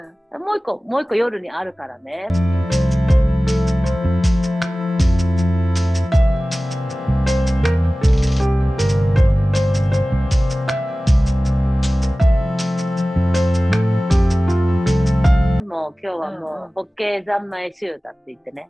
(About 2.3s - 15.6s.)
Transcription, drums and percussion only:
2.34 shaker soft
2.72 open hi-hat medium
2.72 shaker medium
2.91 shaker soft
3.10 kick loud
3.10 shaker soft
3.48 open hi-hat medium
3.48 shaker medium
3.67 shaker soft
3.86 shaker soft
4.24 kick medium
4.24 open hi-hat medium
4.24 shaker medium
4.43 shaker soft
4.62 finger snap medium
4.62 shaker soft
5.00 kick loud
5.00 open hi-hat loud
5.00 shaker medium
5.19 shaker soft
5.38 shaker soft
5.76 open hi-hat medium
5.76 shaker medium
5.95 shaker soft
6.14 kick loud
6.14 shaker soft
6.51 open hi-hat medium
6.51 shaker medium
6.71 shaker soft
6.90 shaker soft
7.27 open hi-hat medium
7.27 shaker medium
7.47 shaker soft
7.65 finger snap medium
7.65 shaker soft
8.03 kick loud
8.03 open hi-hat soft
8.03 shaker medium
8.08 open hi-hat soft
8.13 open hi-hat medium
8.18 open hi-hat medium
8.22 open hi-hat medium
8.22 shaker soft
8.27 open hi-hat medium
8.32 open hi-hat medium
8.37 open hi-hat medium
8.42 shaker soft
8.79 open hi-hat medium
8.79 shaker medium
8.89 shaker soft
9.17 kick loud
9.17 shaker soft
9.55 open hi-hat medium
9.55 shaker medium
9.74 shaker soft
9.94 shaker soft
10.31 kick medium
10.31 open hi-hat medium
10.31 shaker medium
10.50 shaker soft
10.69 finger snap medium
10.69 shaker soft
11.07 kick loud
11.07 open hi-hat medium
11.07 shaker medium
11.26 shaker soft
11.45 shaker soft
11.83 open hi-hat medium
11.83 shaker medium
12.02 shaker soft
12.21 kick loud
12.21 shaker soft
12.59 open hi-hat medium
12.59 shaker medium
12.78 shaker soft
12.97 shaker soft
13.35 open hi-hat medium
13.35 shaker medium
13.54 shaker soft
13.73 finger snap medium
13.73 shaker soft
14.11 kick loud
14.11 open hi-hat medium
14.11 shaker medium
14.30 shaker soft
14.49 shaker soft
14.87 open hi-hat medium
14.87 shaker medium
15.06 shaker soft
15.25 kick loud
15.25 shaker soft

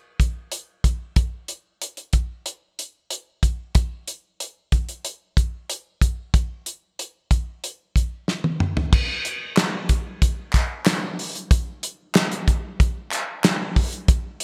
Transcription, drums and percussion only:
0.20 kick medium
0.20 closed hi-hat medium
0.52 closed hi-hat medium
0.84 kick medium
0.84 closed hi-hat medium
1.16 kick medium
1.16 closed hi-hat medium
1.48 closed hi-hat medium
1.82 closed hi-hat medium
1.97 closed hi-hat soft
2.13 kick medium
2.13 closed hi-hat medium
2.46 closed hi-hat medium
2.79 closed hi-hat medium
3.10 closed hi-hat medium
3.43 kick medium
3.43 closed hi-hat medium
3.75 kick loud
3.75 closed hi-hat medium
4.08 closed hi-hat medium
4.40 closed hi-hat medium
4.72 kick medium
4.72 closed hi-hat medium
4.89 closed hi-hat soft
5.05 closed hi-hat medium
5.37 kick medium
5.37 closed hi-hat medium
5.70 closed hi-hat medium
6.01 kick medium
6.01 closed hi-hat medium
6.34 kick medium
6.34 closed hi-hat medium
6.66 closed hi-hat medium
6.99 closed hi-hat medium
7.31 kick medium
7.31 closed hi-hat medium
7.64 closed hi-hat medium
7.96 kick medium
7.96 closed hi-hat medium
8.28 snare soft
8.44 high tom medium
8.60 mid tom medium
8.77 floor tom medium
8.93 kick loud
8.93 crash medium
9.25 closed hi-hat medium
9.57 snare loud
9.57 clap medium
9.57 closed hi-hat medium
9.89 kick medium
9.89 closed hi-hat medium
10.22 kick medium
10.22 closed hi-hat medium
10.53 kick medium
10.53 clap medium
10.53 closed hi-hat medium
10.86 snare loud
10.86 clap medium
10.86 closed hi-hat medium
11.19 open hi-hat medium
11.35 closed hi-hat soft
11.51 kick loud
11.51 closed hi-hat medium
11.83 closed hi-hat medium
12.15 snare loud
12.15 clap medium
12.15 closed hi-hat medium
12.32 closed hi-hat soft
12.48 kick medium
12.48 closed hi-hat medium
12.80 kick medium
12.80 closed hi-hat medium
13.12 clap medium
13.12 closed hi-hat medium
13.44 snare loud
13.44 clap medium
13.44 closed hi-hat medium
13.76 kick medium
13.76 open hi-hat medium
13.93 closed hi-hat soft
14.08 kick loud
14.08 closed hi-hat medium
14.40 closed hi-hat medium

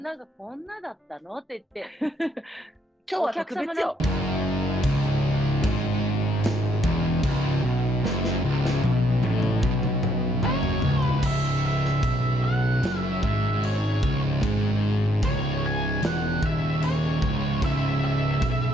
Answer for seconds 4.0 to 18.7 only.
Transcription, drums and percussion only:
4.04 kick loud
4.04 crash medium
4.83 kick loud
4.83 crash medium
5.63 kick loud
5.63 crash medium
6.44 snare loud
6.44 crash medium
6.84 kick loud
7.23 kick loud
7.23 crash medium
8.05 snare medium
8.25 snare medium
8.66 snare medium
8.84 high tom medium
9.23 high tom medium
9.43 mid tom medium
9.63 kick loud
9.83 mid tom medium
10.03 mid tom loud
10.43 mid tom loud
10.63 floor tom medium
10.82 floor tom loud
11.02 floor tom medium
11.23 kick loud
11.23 crash loud
11.23 crash medium
11.85 snare soft
12.03 kick loud
12.03 crash medium
12.83 snare loud
12.83 crash medium
13.23 kick loud
13.63 crash medium
14.03 kick loud
14.43 kick loud
14.43 crash medium
15.23 kick loud
15.23 crash medium
16.03 snare loud
16.03 crash medium
16.43 kick loud
16.82 crash medium
17.22 kick loud
17.62 kick loud
17.62 crash medium
18.42 kick loud
18.42 crash medium

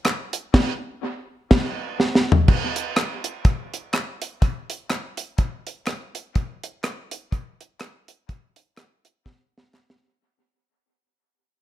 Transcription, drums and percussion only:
0.05 cross-stick loud
0.05 clap medium
0.05 closed hi-hat medium
0.33 closed hi-hat medium
0.54 kick loud
0.54 snare loud
0.54 crash medium
1.51 kick loud
1.51 snare loud
1.51 crash medium
2.00 snare medium
2.15 snare medium
2.32 floor tom loud
2.48 kick loud
2.48 crash loud
2.76 closed hi-hat medium
2.97 cross-stick loud
2.97 clap medium
2.97 closed hi-hat medium
3.24 closed hi-hat loud
3.45 kick loud
3.45 closed hi-hat medium
3.74 closed hi-hat medium
3.93 cross-stick loud
3.93 clap loud
3.93 closed hi-hat medium
4.22 closed hi-hat medium
4.42 kick loud
4.42 closed hi-hat medium
4.70 closed hi-hat loud
4.90 cross-stick loud
4.90 clap medium
4.90 closed hi-hat medium
5.17 closed hi-hat loud
5.38 kick loud
5.38 closed hi-hat medium
5.67 closed hi-hat medium
5.86 cross-stick loud
5.86 clap medium
5.86 closed hi-hat medium
6.15 closed hi-hat medium
6.35 kick loud
6.35 closed hi-hat medium
6.63 closed hi-hat loud
6.84 cross-stick loud
6.84 clap loud
6.84 closed hi-hat medium
7.11 closed hi-hat loud
7.32 kick loud
7.32 closed hi-hat medium
7.61 closed hi-hat medium
7.80 cross-stick loud
7.80 clap medium
7.80 closed hi-hat medium
8.08 closed hi-hat medium
8.29 kick loud
8.29 closed hi-hat medium
8.56 closed hi-hat medium
8.77 cross-stick loud
8.77 clap medium
8.77 closed hi-hat medium
9.05 closed hi-hat loud
9.26 kick loud
9.26 snare medium
9.58 snare medium
9.74 snare medium
9.74 clap medium
9.90 snare loud

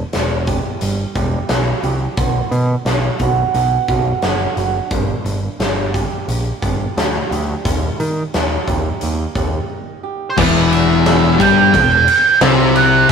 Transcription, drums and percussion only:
0.13 snare medium
0.13 closed hi-hat medium
0.47 kick medium
0.47 closed hi-hat medium
0.81 closed hi-hat medium
1.15 kick medium
1.15 closed hi-hat medium
1.49 snare loud
1.49 closed hi-hat medium
1.83 closed hi-hat medium
2.17 kick loud
2.17 closed hi-hat medium
2.52 closed hi-hat medium
2.86 snare medium
2.86 closed hi-hat medium
3.19 kick medium
3.19 closed hi-hat medium
3.54 closed hi-hat medium
3.88 kick medium
3.88 closed hi-hat medium
4.22 snare medium
4.22 closed hi-hat medium
4.57 closed hi-hat soft
4.91 kick loud
4.91 closed hi-hat medium
5.26 closed hi-hat medium
5.60 snare medium
5.60 closed hi-hat medium
5.94 kick medium
5.94 closed hi-hat medium
6.29 closed hi-hat medium
6.62 kick medium
6.62 closed hi-hat medium
6.98 snare loud
6.98 closed hi-hat medium
7.32 closed hi-hat medium
7.65 kick loud
7.65 closed hi-hat medium
8.00 closed hi-hat medium
8.34 snare medium
8.34 closed hi-hat medium
8.68 kick medium
8.68 closed hi-hat medium
9.01 closed hi-hat medium
9.35 kick medium
9.35 closed hi-hat medium
10.38 kick loud
10.38 crash loud
10.73 ride medium
10.90 snare soft
11.06 snare loud
11.06 ride loud
11.24 snare soft
11.40 kick loud
11.40 ride medium
11.74 kick loud
11.74 ride loud
12.08 ride medium
12.41 snare loud
12.41 ride loud
12.76 ride medium

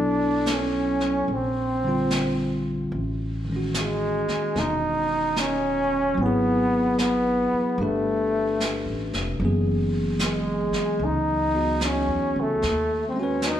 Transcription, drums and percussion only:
0.46 snare soft
0.46 hi-hat pedal medium
1.00 snare soft
1.28 brush sweep soft
2.11 snare soft
2.11 hi-hat pedal soft
2.93 brush sweep soft
3.74 snare soft
3.74 hi-hat pedal medium
4.28 snare soft
4.56 brush sweep soft
4.56 snare soft
5.36 snare soft
5.36 hi-hat pedal soft
6.18 brush sweep soft
6.98 snare soft
6.98 hi-hat pedal soft
7.79 brush sweep soft
8.60 snare soft
8.60 hi-hat pedal soft
9.13 snare soft
9.40 brush sweep soft
10.19 snare soft
10.19 hi-hat pedal medium
10.73 snare soft
11.00 brush sweep soft
11.81 snare soft
11.81 hi-hat pedal soft
12.62 brush sweep soft
12.62 snare soft
13.42 snare soft
13.42 hi-hat pedal soft

